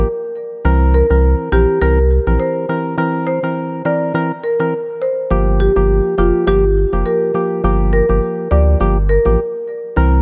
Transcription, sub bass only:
0.65 C2
1.10 C2
1.52 A#1
1.82 C2
2.27 A#1
5.31 G1
5.77 G1
6.18 F1
6.48 G1
6.93 F1
7.64 G1
8.10 G1
8.51 D2
8.81 G1
9.26 A1
9.97 C2

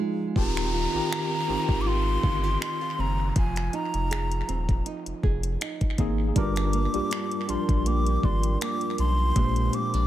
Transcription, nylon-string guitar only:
Already playing: F3 D#4
0.00 G#3
0.36 D#3
0.73 F4
1.11 G4
1.48 C4
1.86 F4
2.23 F4
2.44 G4
2.61 D#4
2.81 F4
2.98 C4
3.36 F3
3.73 D#4
4.11 G#4
4.48 C4
4.86 D#4
5.23 G#4
5.61 D#4
5.98 C4
6.36 G2
6.73 A#3
7.11 D4
7.49 F3
7.86 A#3
8.24 D4
8.61 A#3
8.98 F3
9.36 A#2
9.73 C4
9.94 D4

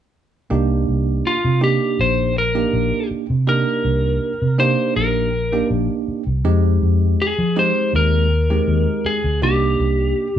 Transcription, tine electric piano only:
0.50 A#3 D4 D#4 G4
1.61 A#3 D4 D#4 G4
2.55 A#3 D4 D#4 G4
3.47 A#3 D4 D#4 G4
4.58 A#3 D4 D#4 G4
5.52 A#3 D4 D#4 G4
6.45 G#3 C4 D#4 G4
7.56 G#3 C4 D#4 G4
8.50 G#3 C4 D#4 G4
9.42 A#3 D4 D#4 G4

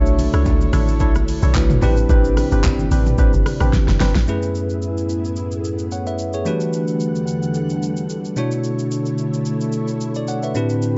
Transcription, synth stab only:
Already playing: D4 E4 A4 C#5
0.33 D4 E4 A4 C#5
0.73 D4 E4 A4 C#5
1.00 D4 E4 A4 C#5
1.43 D4 E4 A4 C#5
1.82 C4 D4 G4 B4
2.09 C4 D4 G4 B4
2.52 C4 D4 G4 B4
2.91 C4 D4 G4 B4
3.18 C4 D4 G4 B4
3.61 C4 D4 G4 B4
4.00 C4 D4 G4 B4

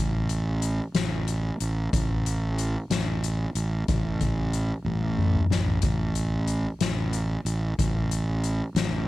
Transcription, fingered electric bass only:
Already playing: A1
0.94 A1
1.60 A1
1.93 A1
2.90 A1
3.55 A1
3.89 A1
4.85 A1
5.50 A1
5.83 A1
6.81 A1
7.45 A1
7.79 A1
8.75 A1

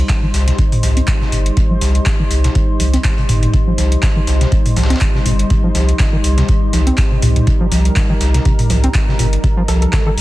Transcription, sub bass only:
0.34 C2
0.83 C2
1.32 G1
1.81 C2
2.31 C2
2.80 C2
3.29 G1
3.78 C2
4.27 C2
4.77 C2
5.26 G1
5.75 C2
6.24 C2
6.73 C2
7.22 C2
7.72 C2
8.21 C2
8.70 C2
9.19 G1
9.68 C2

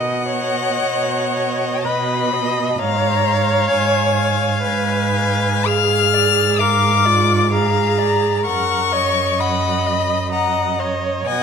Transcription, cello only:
Already playing: B2
0.81 B2
1.86 B2
2.79 G#2
3.71 G#2
4.64 G#2
5.67 G#2
8.46 F#2
11.27 B2

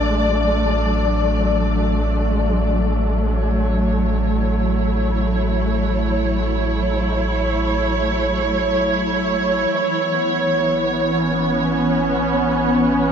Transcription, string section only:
Already playing: F#3 A3 D4 D5
3.31 C#5
4.27 E4
9.72 E3
10.00 B3
11.08 C#4

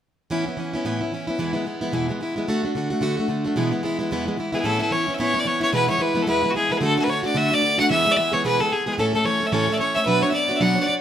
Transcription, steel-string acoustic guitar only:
0.30 A2 E3 B3 C#4 E4
0.46 B3 C#4 E4
0.57 E3 B3 C#4 E4
0.73 B3 C#4 E4
0.85 A2 E3 B3 C#4 E4
1.01 B3 C#4 E4
1.12 E3 B3 C#4 E4
1.27 B3 C#4 E4
1.38 E2 B2 E3 G#3 B3 E4
1.53 E3 G#3 B3 E4
1.65 E3 G#3 B3 E4
1.81 E3 G#3 B3 E4
1.92 E2 B2 E3 G#3 B3 E4
2.08 E3 G#3 B3 E4
2.20 E3 G#3 B3 E4
2.36 E3 G#3 B3 E4
2.48 D3 A3 D4 F#4
2.63 A3 D4 F#4
2.75 D3 A3 D4 F#4
2.90 A3 D4 F#4
3.01 D3 A3 D4 F#4
3.17 A3 D4 F#4
3.28 D3 A3 D4 F#4
3.44 A3 D4 F#4
3.56 E2 B2 E3 G#3 B3 E4
3.71 E3 G#3 B3 E4
3.83 E3 G#3 B3 E4
3.99 E3 G#3 B3 E4
4.11 E2 B2 E3 G#3 B3 E4
4.26 E3 G#3 B3 E4
4.37 E3 G#3 B3 E4
4.52 E3 G#3 B3 E4
4.64 A2 E3 B3 C#4 E4
4.79 B3 C#4 E4
4.91 E3 B3 C#4 E4
5.07 B3 C#4 E4
5.19 A2 E3 B3 C#4 E4
5.34 B3 C#4 E4
5.45 E3 B3 C#4 E4
5.61 B3 C#4 E4
5.72 E2 B2 E3 G#3 B3 E4
5.88 E3 G#3 B3 E4
5.99 E3 G#3 B3 E4
6.15 E3 G#3 B3 E4
6.26 E2 B2 E3 G#3 B3 E4
6.43 E3 G#3 B3 E4
6.54 E3 G#3 B3 E4
6.69 E3 G#3 B3 E4
6.81 D3 A3 D4 F#4
6.97 A3 D4 F#4
7.08 D3 A3 D4 F#4
7.23 A3 D4 F#4
7.35 D3 A3 D4 F#4
7.51 A3 D4 F#4
7.62 D3 A3 D4 F#4
7.78 A3 D4 F#4
7.90 E2 B2 E3 G#3 B3 G#4
8.05 E3 G#3 B3 G#4
8.17 E3 G#3 B3 G#4
8.32 E3 G#3 B3 G#4
8.44 E2 B2 E3 G#3 B3 G#4
8.59 E3 G#3 B3 G#4
8.70 E3 G#3 B3 G#4
8.86 E3 G#3 B3 G#4
8.98 A2 E3 A3 C#4 A4
9.13 A3 C#4 A4
9.25 E3 A3 C#4 A4
9.40 A3 C#4 A4
9.52 A2 E3 A3 C#4 A4
9.68 A3 C#4 A4
9.80 E3 A3 C#4 A4
9.95 A3 C#4 A4
10.06 B2 F#3 B3 D4 F#4 C#5
10.21 B3 D4 F#4 C#5
10.32 B3 D4 F#4 C#5
10.48 B3 D4 F#4 C#5
10.60 B2 F#3 B3 D4 F#4 C#5
10.75 B3 D4 F#4 C#5
10.87 B3 D4 F#4 C#5

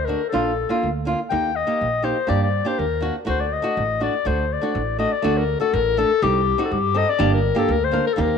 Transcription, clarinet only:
0.05 A#4
0.29 A4
1.30 G5
1.56 D#5
2.05 C5
2.29 D5
2.43 D5
2.68 C5
2.79 A#4
3.28 C5
3.41 D5
3.53 D#5
4.03 D5
4.27 C5
4.54 D5
4.99 D#5
5.12 D5
5.38 A#4
5.61 A4
5.74 A#4
5.98 A4
6.23 G4
6.65 A4
6.72 G4
6.98 D#5
7.09 D5
7.34 A#4
7.59 A4
7.72 A#4
7.84 C5
8.07 A#4
8.13 A4
8.21 A#4

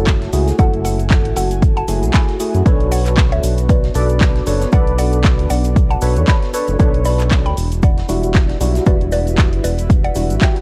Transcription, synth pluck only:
Already playing: A4 C#5
0.59 A4 F#5
0.85 A4 F#5
1.37 A4 F#5
1.77 F#5 A5
2.14 G#5 B5
2.92 D5 F#5
3.32 C#5 E5
3.69 B4 D5
4.73 D5 F#5
4.98 D5 F#5
5.50 D5 F#5
5.91 F#5 A5
6.28 D5 B5
7.05 D5 B5
7.46 G5 B5
7.83 D5 F#5
8.86 B4 D5
9.12 B4 D5
9.64 B4 D5
10.04 D5 F#5
10.42 E5 G5

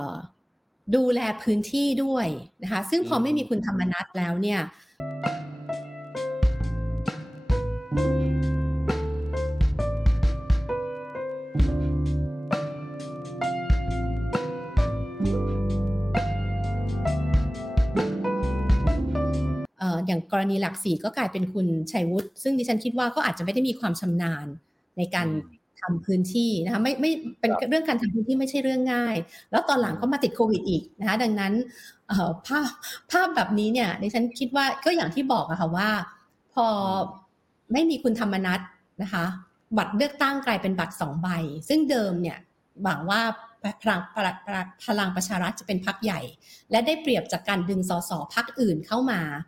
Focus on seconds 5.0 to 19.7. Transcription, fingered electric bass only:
6.60 A1
7.50 A1
7.97 D2
9.79 A1
11.60 D2
13.88 A1
14.77 A1
15.24 G1
17.06 D2
18.42 C2
18.87 D2

